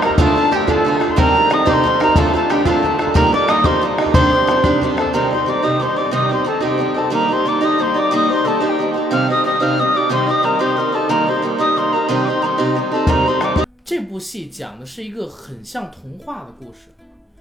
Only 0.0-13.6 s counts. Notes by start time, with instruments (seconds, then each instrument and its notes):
0.02 steel-string acoustic guitar G3 A#3 D#4, five-string banjo A#4, flute A#4, tin whistle A#5, bodhran
0.10 bodhran
0.18 steel-string acoustic guitar D2 A2 D3 A3 D4 F4, five-string banjo A4, flute A4, tin whistle A5, bodhran
0.35 steel-string acoustic guitar D3 A3 D4 F4, bodhran
0.51 steel-string acoustic guitar D3 A3 D4 F4, flute G4, five-string banjo G4
0.56 tin whistle G5
0.67 steel-string acoustic guitar D2 A2 D3 A3 D4 F4, flute A4, five-string banjo A4, tin whistle A5, bodhran
0.85 steel-string acoustic guitar D3 A3 D4 F4
1.00 steel-string acoustic guitar D3 A3 D4 F4, bodhran
1.09 tin whistle C6, bodhran
1.16 steel-string acoustic guitar C3 D#3 G3 C4 D#4, five-string banjo A#4, flute A#4, tin whistle A#5, bodhran
1.34 steel-string acoustic guitar G3 C4 D#4, bodhran
1.50 steel-string acoustic guitar D#3 G3 C4 D#4, five-string banjo D#5, flute D#5, tin whistle D#6, bodhran
1.65 steel-string acoustic guitar C3 D#3 G3 C4 D#4, five-string banjo C5, flute C5, tin whistle D6, bodhran
1.73 tin whistle C6
1.84 steel-string acoustic guitar D#3 G3 C4 D#4, bodhran
2.00 steel-string acoustic guitar G3 C4 D#4, five-string banjo A#4, flute A#4, tin whistle A#5, bodhran
2.08 bodhran
2.16 steel-string acoustic guitar D2 A2 D3 A3 D4 F4, five-string banjo A4, flute A4, tin whistle A5, bodhran
2.34 steel-string acoustic guitar D3 A3 D4 F4, flute A4, tin whistle A5, bodhran
2.50 steel-string acoustic guitar D3 A3 D4 F4, five-string banjo G4, flute G4, tin whistle G5, bodhran
2.65 steel-string acoustic guitar D2 A2 D3 A3 D4 F4, five-string banjo A4, flute A4, tin whistle C6, bodhran
2.70 tin whistle A5
2.83 steel-string acoustic guitar D3 A3 D4 F4, bodhran
2.99 steel-string acoustic guitar D3 A3 D4 F4, flute A4, bodhran
3.07 bodhran
3.14 steel-string acoustic guitar D#3 G3 A#3 D#4, flute A#4, five-string banjo A#4, tin whistle A#5, bodhran
3.32 steel-string acoustic guitar G3 A#3 D#4, flute D5, five-string banjo D5, tin whistle D6, bodhran
3.48 steel-string acoustic guitar D#3 G3 A#3 D#4, flute D#5, five-string banjo D#5, tin whistle D#6, bodhran
3.64 steel-string acoustic guitar D#3 G3 A#3 D#4, flute C5, five-string banjo C5, tin whistle C6, bodhran
3.81 steel-string acoustic guitar D#3 G3 A#3 D#4
3.98 steel-string acoustic guitar G3 A#3 D#4, bodhran
4.06 bodhran
4.14 steel-string acoustic guitar C3 D#3 G3 C4 D4, flute C5, five-string banjo C5, tin whistle C6, bodhran
4.32 steel-string acoustic guitar G3 C4 D4, bodhran
4.47 steel-string acoustic guitar D#3 G3 C4 D4, bodhran
4.64 steel-string acoustic guitar C3 D#3 G3 C4 D4, bodhran
4.82 steel-string acoustic guitar D#3 G3 C4 D4, bodhran
4.97 steel-string acoustic guitar G3 C4 D4, flute A4, tin whistle A5, bodhran
5.06 bodhran
5.13 steel-string acoustic guitar C3 D#3 G3 C4 D#4, flute A#4, tin whistle A#5
5.30 steel-string acoustic guitar G3 C4 D#4, flute C5, tin whistle C6
5.46 steel-string acoustic guitar D#3 G3 C4 D#4, flute D5, tin whistle D6
5.63 steel-string acoustic guitar C3 D#3 G3 C4 D#4, flute D#5, tin whistle D#6
5.80 steel-string acoustic guitar D#3 G3 C4 D#4, flute C5, tin whistle C6
5.96 steel-string acoustic guitar G3 C4 D#4, flute D5, tin whistle D6
6.11 steel-string acoustic guitar C3 D#3 G3 C4 D#4, flute D#5, tin whistle D#6
6.29 steel-string acoustic guitar G3 C4 D#4, flute C5, tin whistle C6
6.44 steel-string acoustic guitar D#3 G3 C4 D#4, flute A4, tin whistle A5
6.60 steel-string acoustic guitar C3 D#3 G3 C4 D#4, flute G4, tin whistle G5
6.78 steel-string acoustic guitar D#3 G3 C4 D#4
6.94 steel-string acoustic guitar G3 C4 D#4, flute A4, tin whistle A5
7.10 steel-string acoustic guitar D#3 G3 A#3 D#4, flute A#4, tin whistle A#5
7.29 steel-string acoustic guitar G3 A#3 D#4, flute C5
7.33 tin whistle C6
7.45 steel-string acoustic guitar D#3 G3 A#3 D#4, flute D5, tin whistle D6
7.61 steel-string acoustic guitar D#3 G3 A#3 D#4, flute D#5, tin whistle D#6
7.78 steel-string acoustic guitar D#3 G3 A#3 D#4, flute C5, tin whistle C6
7.94 steel-string acoustic guitar G3 A#3 D#4, flute D5
7.99 tin whistle D6
8.11 steel-string acoustic guitar D#3 G3 A#3 D#4, flute D#5
8.15 tin whistle D#6
8.29 steel-string acoustic guitar G3 A#3 D#4, flute C5, tin whistle C6
8.45 steel-string acoustic guitar D#3 G3 A#3 D#4, flute A4, tin whistle A5
8.60 steel-string acoustic guitar D#3 G3 A#3 D#4, flute G4, tin whistle A5
8.69 tin whistle G5
8.79 steel-string acoustic guitar D#3 G3 A#3 D#4
8.94 steel-string acoustic guitar G3 A#3 D#4
9.11 steel-string acoustic guitar C3 D#3 G3 C4 D#4, flute F5, tin whistle F6
9.28 steel-string acoustic guitar G3 C4 D#4, flute D#5, tin whistle D#6
9.44 steel-string acoustic guitar D#3 G3 C4 D#4, flute D#5, tin whistle D#6
9.60 steel-string acoustic guitar C3 D#3 G3 C4 D#4, flute F5, tin whistle F6
9.78 steel-string acoustic guitar D#3 G3 C4 D#4, flute D#5, tin whistle D#6
9.94 steel-string acoustic guitar G3 C4 D#4, flute D5, tin whistle D6
10.09 steel-string acoustic guitar C3 D#3 G3 C4 D#4, flute C5, tin whistle C6
10.27 steel-string acoustic guitar G3 C4 D#4, flute D#5, tin whistle D#6
10.43 steel-string acoustic guitar D#3 G3 C4 D#4, flute A#4, tin whistle A#5
10.59 steel-string acoustic guitar C3 D#3 G3 C4 D#4, flute C5, tin whistle C6
10.77 steel-string acoustic guitar D#3 G3 C4 D#4, flute A#4
10.92 steel-string acoustic guitar G3 C4 D#4, flute A4, tin whistle A5
11.09 steel-string acoustic guitar D#3 G3 A#3 D#4, flute A#4, tin whistle A#5
11.27 steel-string acoustic guitar G3 A#3 D#4, flute C5, tin whistle C6
11.42 steel-string acoustic guitar D#3 G3 A#3 D#4
11.58 steel-string acoustic guitar D#3 G3 A#3 D#4, flute D#5, tin whistle D#6
11.76 steel-string acoustic guitar D#3 G3 A#3 D#4, tin whistle C6
11.92 steel-string acoustic guitar G3 A#3 D#4, flute A#4, tin whistle A#5
12.08 steel-string acoustic guitar C3 D#3 G3 C4 D#4, flute C5, tin whistle C6
12.25 steel-string acoustic guitar C4 D#4, tin whistle C6 D6
12.30 steel-string acoustic guitar G3
12.42 steel-string acoustic guitar D#3 G3 C4 D#4, tin whistle A#5 C6
12.58 steel-string acoustic guitar C3 D#3 G3 C4 D#4
12.75 steel-string acoustic guitar D#3 G3 C4 D#4
12.91 steel-string acoustic guitar G3 C4 D#4, flute A4, tin whistle A5
13.07 steel-string acoustic guitar C3 D#3 G3 C4 D#4, flute A#4, tin whistle A#5, bodhran
13.25 steel-string acoustic guitar C4 D#4, flute C5, tin whistle C6
13.29 steel-string acoustic guitar G3
13.40 steel-string acoustic guitar D#3 G3 C4 D#4, flute D5, tin whistle D6, bodhran
13.56 steel-string acoustic guitar C3 D#3 G3 C4 D#4, flute D#5, bodhran
13.60 tin whistle D#6